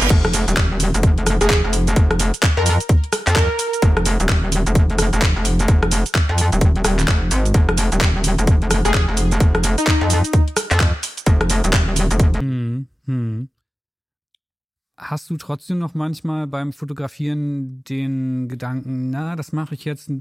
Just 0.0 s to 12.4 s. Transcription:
Already playing: reverse cymbal
0.01 G1, closed hi-hat, cabasa
0.10 F1, kick, closed hi-hat, crash, impact, cabasa
0.25 cross-stick, closed hi-hat
0.34 open hi-hat, cabasa
0.48 D#1, closed hi-hat, cabasa
0.57 kick, clap, closed hi-hat, cabasa
0.80 open hi-hat, cabasa
0.94 F1, closed hi-hat, cabasa
1.03 kick, closed hi-hat, cabasa
1.18 closed hi-hat
1.26 cross-stick, open hi-hat, cabasa
1.41 F1 G#4, closed hi-hat, cabasa
1.50 G#4, kick, clap, closed hi-hat, cabasa
1.64 F1
1.73 open hi-hat, cabasa
1.87 closed hi-hat, cabasa
1.96 F1, kick, closed hi-hat, cabasa
2.11 cross-stick, closed hi-hat
2.19 open hi-hat, cabasa
2.34 closed hi-hat, cabasa
2.43 kick, clap, closed hi-hat, cabasa
2.57 F2 A#4
2.66 A#4, open hi-hat, cabasa
2.80 closed hi-hat, cabasa
2.89 kick, closed hi-hat, cabasa
3.04 closed hi-hat
3.13 cross-stick, open hi-hat, cabasa
3.27 F2, clap, closed hi-hat, cabasa
3.36 A#4, kick, clap, open hi-hat, cabasa
3.59 open hi-hat, cabasa
3.73 closed hi-hat, cabasa
3.82 F1, kick, closed hi-hat, cabasa
3.97 cross-stick, closed hi-hat
4.06 open hi-hat, cabasa
4.20 D#1, closed hi-hat, cabasa
4.29 kick, clap, closed hi-hat, cabasa
4.52 open hi-hat, cabasa
4.66 F1, closed hi-hat, cabasa
4.75 kick, closed hi-hat, cabasa
4.90 closed hi-hat
4.99 cross-stick, open hi-hat, cabasa
5.13 F1, closed hi-hat, cabasa
5.22 kick, clap, closed hi-hat, cabasa
5.36 F1
5.45 open hi-hat, cabasa
5.59 closed hi-hat, cabasa
5.68 F1, kick, closed hi-hat, cabasa
5.83 cross-stick, closed hi-hat
5.91 open hi-hat, cabasa
6.06 closed hi-hat, cabasa
6.15 kick, clap, closed hi-hat, cabasa
6.29 F2
6.38 open hi-hat, cabasa
6.52 D#1, closed hi-hat, cabasa
6.61 kick, closed hi-hat, cabasa
6.76 closed hi-hat
6.84 D#1, cross-stick, open hi-hat, cabasa
6.99 clap, closed hi-hat, cabasa
7.08 F1, kick, clap, open hi-hat, cabasa
7.31 G#1, open hi-hat, cabasa
7.45 closed hi-hat, cabasa
7.54 F1, kick, closed hi-hat, cabasa
7.69 cross-stick, closed hi-hat
7.78 open hi-hat, cabasa
7.92 D#1, closed hi-hat, cabasa
8.01 kick, clap, closed hi-hat, cabasa
8.24 open hi-hat, cabasa
8.38 F1, closed hi-hat, cabasa
8.47 kick, closed hi-hat, cabasa
8.62 closed hi-hat
8.71 cross-stick, open hi-hat, cabasa
8.85 F1 G#4, closed hi-hat, cabasa
8.94 G#4, kick, clap, closed hi-hat, cabasa
9.08 F1
9.17 open hi-hat, cabasa
9.31 closed hi-hat, cabasa
9.40 F1, kick, closed hi-hat, cabasa
9.55 cross-stick, closed hi-hat
9.64 open hi-hat, cabasa
9.78 D#4, closed hi-hat, cabasa
9.87 kick, clap, closed hi-hat
10.01 F2
10.10 open hi-hat, cabasa
10.24 closed hi-hat, cabasa
10.33 kick, closed hi-hat, cabasa
10.48 closed hi-hat
10.57 cross-stick, open hi-hat, cabasa
10.71 F2, clap, closed hi-hat, cabasa
10.80 kick, clap, open hi-hat, cabasa
11.03 open hi-hat, cabasa
11.17 closed hi-hat, cabasa
11.26 F1, kick, closed hi-hat, cabasa
11.41 cross-stick, closed hi-hat
11.50 open hi-hat, cabasa
11.64 D#1, closed hi-hat, cabasa
11.73 kick, clap, closed hi-hat, cabasa
11.96 open hi-hat, cabasa
12.11 F1, closed hi-hat, cabasa
12.20 kick, closed hi-hat, cabasa
12.34 closed hi-hat

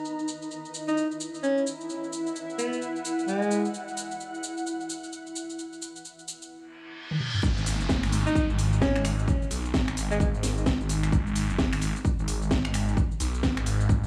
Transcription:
Already playing: B4 A#5
0.05 E4, shaker
0.19 shaker
0.28 shaker
0.42 shaker
0.51 shaker
0.65 shaker
0.74 shaker
0.88 D#4, shaker
0.97 shaker
1.11 shaker
1.19 F#5, shaker
1.34 shaker
1.43 C#4, shaker
1.58 shaker
1.67 shaker
1.81 shaker
1.90 shaker
2.04 shaker
2.13 shaker
2.27 shaker
2.36 shaker
2.50 shaker
2.58 B3, shaker
2.73 shaker
2.82 shaker
2.96 shaker
3.05 shaker
3.19 shaker
3.28 G#3, shaker
3.42 shaker
3.51 shaker
3.65 shaker
3.74 shaker
3.88 shaker
3.97 shaker
4.11 shaker
4.20 shaker
4.34 shaker
4.43 shaker
4.57 shaker
4.66 shaker
4.80 shaker
4.90 shaker
5.04 shaker
5.13 shaker
5.27 shaker
5.36 shaker
5.50 shaker
5.59 shaker
5.73 shaker
5.82 shaker
5.96 shaker
6.05 shaker
6.19 shaker
6.28 shaker
6.42 shaker
6.51 reverse cymbal
7.11 high tom
7.20 mid tom
7.34 mid tom
7.43 G#1, kick, downlifter, shaker
7.57 shaker
7.66 open hi-hat, shaker
7.80 F#1, shaker
7.89 kick, snare, shaker
8.03 G#1, finger snap, open hi-hat, shaker
8.12 open hi-hat, shaker
8.26 D#4, shaker
8.35 kick, shaker
8.49 G#1, shaker
8.59 open hi-hat, shaker
8.73 shaker
8.82 C#4, kick, snare, shaker
8.96 G#1, finger snap, shaker
9.05 finger snap, open hi-hat, shaker
9.19 shaker
9.28 kick, shaker
9.42 shaker
9.51 B1, open hi-hat, shaker
9.65 shaker
9.74 G#1, kick, snare, shaker
9.88 finger snap, shaker
9.97 G#1, open hi-hat, shaker
10.11 G#3, shaker
10.20 G#3, kick, shaker
10.34 G#1, shaker
10.43 snare, open hi-hat, shaker
10.57 shaker
10.66 kick, snare, shaker
10.80 G#1, shaker
10.89 open hi-hat, shaker
11.03 finger snap, shaker
11.12 G#1, kick, shaker
11.27 shaker
11.36 open hi-hat, shaker
11.49 F#1, shaker
11.59 kick, snare, shaker
11.73 G#1, finger snap, open hi-hat, shaker
11.82 open hi-hat, shaker
11.96 shaker
12.05 kick, shaker
12.19 G#1, shaker
12.28 open hi-hat, shaker
12.42 shaker
12.51 kick, snare, shaker
12.65 G#1, finger snap, shaker
12.74 finger snap, open hi-hat, shaker
12.88 shaker
12.97 kick, shaker
13.11 shaker
13.20 B1, open hi-hat, shaker
13.34 shaker
13.43 G#1, kick, snare, shaker
13.57 finger snap, shaker
13.66 G#1, open hi-hat, shaker
13.81 shaker
13.89 kick, shaker
14.03 G#1

